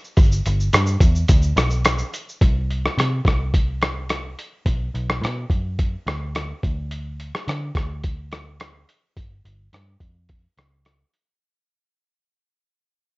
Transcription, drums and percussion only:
0.05 shaker
0.17 kick, closed hi-hat, shaker
0.32 shaker
0.46 closed hi-hat, shaker
0.60 shaker
0.73 cross-stick, closed hi-hat, shaker
0.86 shaker
1.00 kick, closed hi-hat, shaker
1.15 shaker
1.28 kick, closed hi-hat, shaker
1.42 shaker
1.57 cross-stick, closed hi-hat, shaker
1.70 shaker
1.85 cross-stick, closed hi-hat, shaker
1.98 shaker
2.14 closed hi-hat, shaker
2.29 shaker
2.41 kick, closed hi-hat
2.71 closed hi-hat
2.86 cross-stick
2.99 cross-stick, closed hi-hat
3.25 kick, cross-stick, closed hi-hat
3.54 kick, closed hi-hat
3.82 cross-stick, closed hi-hat
4.10 cross-stick, closed hi-hat
4.39 closed hi-hat
4.66 kick, closed hi-hat
4.95 closed hi-hat
5.10 cross-stick
5.24 cross-stick, closed hi-hat
5.50 kick, closed hi-hat
5.79 kick, closed hi-hat
6.07 cross-stick, closed hi-hat
6.35 cross-stick, closed hi-hat
6.63 kick, closed hi-hat
6.91 closed hi-hat
7.20 closed hi-hat
7.35 cross-stick
7.48 cross-stick, closed hi-hat
7.75 kick, cross-stick, closed hi-hat
8.04 kick, closed hi-hat
8.32 cross-stick, closed hi-hat
8.60 cross-stick, closed hi-hat
8.89 closed hi-hat
9.17 kick, closed hi-hat
9.45 closed hi-hat
9.73 cross-stick, closed hi-hat
10.00 kick, closed hi-hat
10.29 kick, closed hi-hat
10.58 cross-stick, closed hi-hat
10.85 cross-stick, closed hi-hat
11.13 closed hi-hat

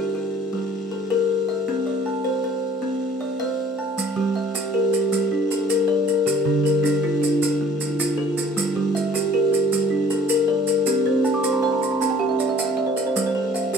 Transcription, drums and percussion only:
3.98 maracas
4.55 maracas
4.93 maracas
5.13 maracas
5.51 maracas
5.70 maracas
6.08 maracas
6.27 maracas
6.66 maracas
6.85 maracas
7.23 maracas
7.42 maracas
7.81 maracas
8.00 maracas
8.38 maracas
8.58 maracas
8.96 maracas
9.15 maracas
9.54 maracas
9.73 maracas
10.10 maracas
10.29 maracas
10.67 maracas
10.86 maracas
11.25 maracas
11.44 maracas
11.83 maracas
12.02 maracas
12.40 maracas
12.59 maracas
12.97 maracas
13.16 maracas
13.55 maracas
13.74 maracas

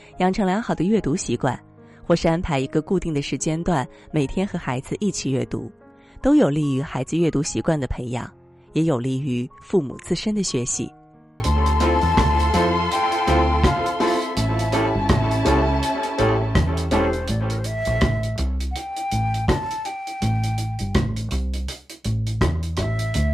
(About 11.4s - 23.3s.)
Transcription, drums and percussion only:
11.44 closed hi-hat
11.66 closed hi-hat
11.80 closed hi-hat
12.01 closed hi-hat
12.17 kick, cross-stick, closed hi-hat, high bongo
12.40 closed hi-hat
12.54 closed hi-hat, high bongo
12.92 closed hi-hat
13.12 closed hi-hat
13.27 closed hi-hat
13.64 kick, cross-stick, closed hi-hat
13.86 closed hi-hat
14.00 open hi-hat, high bongo, low bongo
14.22 closed hi-hat
14.37 closed hi-hat
14.59 closed hi-hat
14.72 closed hi-hat
15.09 kick, cross-stick, closed hi-hat, high bongo
15.31 closed hi-hat
15.45 closed hi-hat, high bongo
15.83 closed hi-hat
16.03 closed hi-hat
16.19 closed hi-hat
16.55 kick, cross-stick, closed hi-hat
16.77 closed hi-hat
16.91 closed hi-hat, high bongo, low bongo
17.13 closed hi-hat
17.28 closed hi-hat
17.50 closed hi-hat
17.64 closed hi-hat
17.85 closed hi-hat
18.01 kick, cross-stick, closed hi-hat
18.23 closed hi-hat
18.38 closed hi-hat
18.60 closed hi-hat
18.76 closed hi-hat
18.96 closed hi-hat
19.11 closed hi-hat
19.34 closed hi-hat
19.48 kick, cross-stick, closed hi-hat
19.71 closed hi-hat
19.85 closed hi-hat
20.07 closed hi-hat
20.22 closed hi-hat
20.44 closed hi-hat
20.58 closed hi-hat
20.79 closed hi-hat
20.95 kick, cross-stick, closed hi-hat
21.16 closed hi-hat
21.31 closed hi-hat
21.54 closed hi-hat
21.68 closed hi-hat
21.90 closed hi-hat
22.05 closed hi-hat
22.27 closed hi-hat
22.41 kick, cross-stick, closed hi-hat
22.63 closed hi-hat
22.77 cross-stick, closed hi-hat
22.99 closed hi-hat
23.14 closed hi-hat

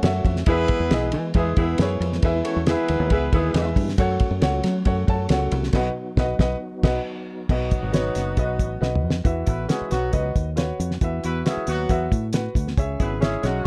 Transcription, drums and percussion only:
0.03 snare, ride
0.25 kick, ride
0.36 snare
0.46 kick, ride
0.68 kick, ride
0.91 snare, ride
1.12 ride
1.34 kick, ride
1.57 kick, ride
1.78 snare, ride
2.02 ride
2.13 snare
2.22 kick, ride
2.45 ride
2.66 snare, ride
2.88 ride
3.10 kick, ride
3.33 kick, ride
3.54 snare, ride
3.76 kick, open hi-hat, ride
3.89 snare
3.98 kick, hi-hat pedal, ride
4.20 kick, ride
4.42 snare, ride
4.63 snare, ride
4.85 kick, ride
5.08 kick, ride
5.29 snare, ride
5.52 ride
5.63 snare
5.73 kick, snare, crash
6.17 kick, snare
6.39 kick, snare
6.83 kick, snare, crash
7.49 kick, crash
7.71 kick, closed hi-hat
7.94 snare, closed hi-hat
8.15 snare, closed hi-hat
8.37 kick, closed hi-hat
8.59 kick, closed hi-hat
8.82 snare
8.95 mid tom
9.10 snare
9.25 kick, closed hi-hat
9.47 kick, closed hi-hat
9.69 snare, closed hi-hat
9.91 snare, closed hi-hat
10.13 kick, closed hi-hat
10.36 kick, closed hi-hat
10.57 snare, closed hi-hat
10.80 closed hi-hat
10.91 snare
11.01 kick, closed hi-hat
11.24 closed hi-hat
11.46 snare, closed hi-hat
11.67 closed hi-hat
11.89 kick, closed hi-hat
12.12 kick, closed hi-hat
12.33 snare, closed hi-hat
12.55 kick, closed hi-hat
12.67 snare
12.78 kick, closed hi-hat
13.00 kick, closed hi-hat
13.22 snare, closed hi-hat
13.43 snare, closed hi-hat

